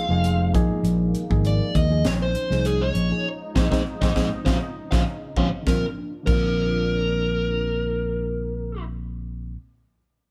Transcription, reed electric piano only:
0.09 F3 A#3 D#4 G#4
0.53 F3 A#3 D#4 G#4
1.29 F3 A#3 D#4 G#4
1.89 F3 A#3 D#4 G#4
2.50 F3 A#3 D#4 G#4
3.11 F3 A#3 D#4 G#4
3.55 G#3 C4 D#4
3.72 G#3 C4 D#4
4.02 G#3 C4 D#4
4.17 G#3 C4 D#4
4.47 C4 C#4 F4
4.92 C4 C#4 F4
5.37 C4 C#4 F4
5.63 D3 G3
5.69 C4 F4
6.23 D3 G3
6.28 C4 F4

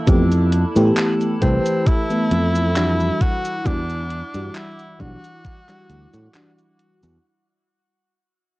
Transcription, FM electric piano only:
0.06 E3 A3 B3 G4
0.75 E3 A3 B3 G4
1.41 E3 A3 G4 B4
2.10 E3 A3 B3 A4
2.75 E3 G3 D4 F#4
3.65 E3 G3 D4 F#4
4.34 E3 G3 D4 F#4
4.99 E3 G3 D4 F#4
5.68 E3 G3 D4 F#4
6.33 E3 G3 D4 F#4

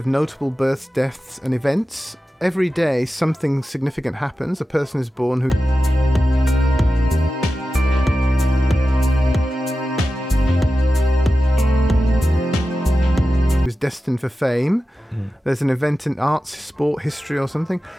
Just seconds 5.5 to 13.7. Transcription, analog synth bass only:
5.52 C2
6.79 A#1
7.11 D#2
7.75 C2
8.07 C2
10.30 G1
10.49 F2
10.62 C2
11.90 A#1
12.22 D#2
12.86 C2
13.18 C2

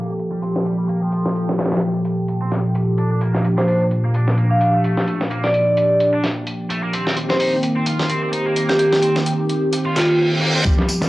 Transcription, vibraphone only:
3.58 C5
3.68 C5
4.51 F5
4.61 F5
5.43 D5
7.29 C5
7.39 C5
8.69 G4
8.79 G4
8.92 G4
9.96 F4
10.09 F4

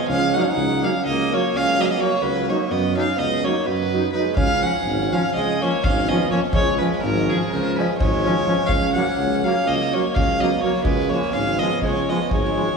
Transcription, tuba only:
0.09 C#2
0.56 C#2
1.05 C#2
1.54 C#2
2.22 C#2
2.71 F#2
3.19 C#2
3.68 F#2
4.36 C#2
4.85 G#1
5.35 C#2
5.85 G#1
6.53 C#2
7.03 G#1
7.52 C#2
8.01 G#1
8.69 C#2
9.18 C#2
9.67 C#2
10.15 C#2
10.84 C#2
11.34 G#1
11.83 C#2
12.32 G#1

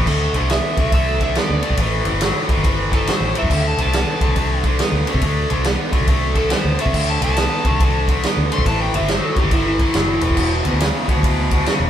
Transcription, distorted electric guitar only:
0.07 D3 A3
0.35 D3 A3
0.50 D3 B3
0.79 D3 A3
0.93 D3 A3
1.21 D3 A3
1.36 D3 B3
1.63 D3 A3
1.79 A2 E3
2.05 A2 E3
2.21 A2 F#3
2.49 A2 E3
2.64 A2 E3
2.92 A2 E3
3.08 A2 F#3
3.35 A2 E3
3.50 D3 A3
3.79 D3 A3
3.94 D3 B3
4.21 D3 A3
4.37 D3 A3
4.65 D3 A3
4.80 D3 B3
5.08 D3 A3
5.23 D3 A3
5.50 D3 A3
5.65 D3 B3
5.92 D3 A3
6.08 D3 A3
6.35 D3 A3
6.51 D3 B3
6.79 D3 A3
6.94 D3 A3
7.22 D3 A3
7.37 D3 B3
7.66 D3 A3
7.81 D3 A3
8.09 D3 A3
8.24 D3 B3
8.52 D3 A3
8.68 A2 E3
8.95 A2 E3
9.11 A2 F#3
9.39 A2 E3
9.53 A2 E3
9.81 A2 E3
9.95 A2 F#3
10.22 A2 E3
10.36 E2 B2
10.65 E2 B2
10.80 E2 C#3
11.08 E2 B2
11.24 E2 B2
11.51 E2 B2
11.66 E2 C#3

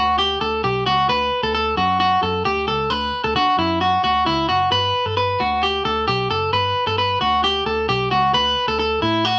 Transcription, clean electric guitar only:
Already playing: F#4
0.18 G4
0.41 A4
0.64 G4
0.86 F#4
1.09 B4
1.43 A4
1.55 A4
1.77 F#4
2.00 F#4
2.23 A4
2.45 G4
2.68 A4
2.90 B4
3.24 A4
3.36 F#4
3.59 E4
3.81 F#4
4.04 F#4
4.26 E4
4.49 F#4
4.72 B4
5.06 A4
5.17 B4
5.40 F#4
5.63 G4
5.85 A4
6.08 G4
6.31 A4
6.53 B4
6.87 A4
6.98 B4
7.21 F#4
7.44 G4
7.66 A4
7.89 G4
8.11 F#4
8.34 B4
8.68 A4
8.79 A4
9.02 E4
9.25 F#4

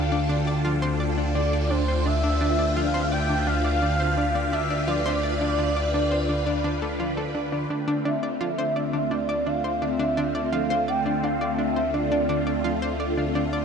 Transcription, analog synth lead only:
Already playing: F5
1.35 D5
1.63 D5
1.70 C5
2.05 E5
2.76 F5
3.11 G5
3.47 F5
4.53 E5
4.88 D5
8.06 E5
9.12 D5
9.47 F5
9.83 E5
10.53 F5
10.89 G5
11.24 F5
11.58 E5
11.94 D5

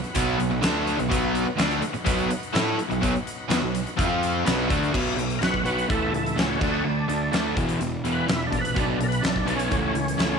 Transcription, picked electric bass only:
0.15 B1
0.40 B1
0.51 B1
0.63 D2
0.99 B1
1.11 B1
1.47 muted picked electric bass stroke
1.59 D2
1.83 muted picked electric bass stroke
1.96 muted picked electric bass stroke
2.07 B1
2.32 muted picked electric bass stroke
2.55 A2
2.79 muted picked electric bass stroke
2.91 B1
3.03 B1
3.50 E2
3.63 B1
3.99 F2
4.46 B1
4.70 D2
4.94 B1
5.17 B1
5.40 B1
5.63 B1
5.90 C#2
6.12 C#2
6.36 C#2
6.61 D2
6.85 D2
7.09 D2
7.33 D2
7.57 E1
7.81 E1
8.05 E1
8.28 E1
8.53 A#1
8.76 B1
8.99 B1
9.23 B1
9.46 B1
9.72 C#2
9.94 C#2
10.18 C#2

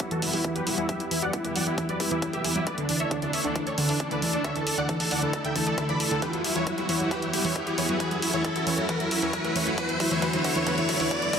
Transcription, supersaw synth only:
0.00 E4
0.11 F#4 A4
0.22 E4
0.33 E4
0.44 E4
0.56 G4 B4
0.67 E4
0.78 E4
0.89 G4 E5
1.00 E4
1.11 E4
1.22 D5 F#5
1.33 E4
1.44 E4
1.55 D5 F#5
1.67 E4
1.78 E4
1.89 B4 D5
2.00 E4
2.11 E4
2.22 E4
2.33 G4 E5
2.45 E4
2.56 E4
2.67 B4 D5
2.78 D4
2.89 D4
3.00 C#5 E5
3.11 D4
3.22 D4
3.33 C#5 E5
3.44 D4
3.55 D4
3.67 A4 C#5
3.78 D4
3.89 D4
4.00 D4
4.11 B4 D5
4.22 D4
4.34 D4
4.45 C#5 E5
4.56 A4
4.67 A4
4.78 D5 F#5
4.89 A4
5.00 A4
5.11 D5 F#5
5.22 A4
5.33 A4
5.45 E5 G5
5.56 A4
5.67 A4
5.78 A4
5.89 D5 B5
6.00 A4
6.11 A4
6.22 G4 B4
6.34 E4
6.45 E4
6.56 E4 C#5
6.67 E4
6.78 E4
6.89 E4 C#5
7.00 E4
7.11 G4 B4
7.22 E4
7.34 E4
7.45 E4 C#5
7.56 E4
7.67 E4
7.78 E4 C#5
7.89 E4
8.00 F#4 B4
8.11 E4
8.22 E4
8.34 E4 C#5
8.45 E4
8.56 E4
8.67 E4 C#5
8.78 E4
8.89 F#4 B4
9.00 E4
9.11 E4
9.22 E4 C#5
9.33 E4
9.45 E4
9.56 E4 C#5
9.67 E4
9.78 F#4 B4
9.89 E4
10.00 E4
10.11 E4 C#5
10.22 F#4 B4
10.34 E4
10.45 E4
10.56 E4 C#5
10.67 F#4 B4
10.78 E4
10.89 E4
11.00 E4 C#5
11.11 F#4 B4
11.22 E4
11.33 E4

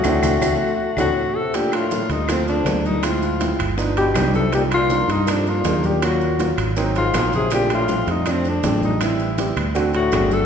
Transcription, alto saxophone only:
Already playing: F#4
0.99 F#4
1.36 A4
1.55 G4
1.75 F4
2.11 D#4
2.31 C4
2.49 D4
2.86 D#4
3.04 F4
3.98 G4
4.36 A4
4.54 G4
4.74 F4
5.11 D#4
5.31 D4
5.49 F4
5.86 G4
6.04 F#4
6.98 F4
7.35 G#4
7.55 G4
7.75 F4
8.11 D#4
8.31 C4
8.49 D4
8.85 D#4
9.03 E4
9.95 F#4
10.33 A4

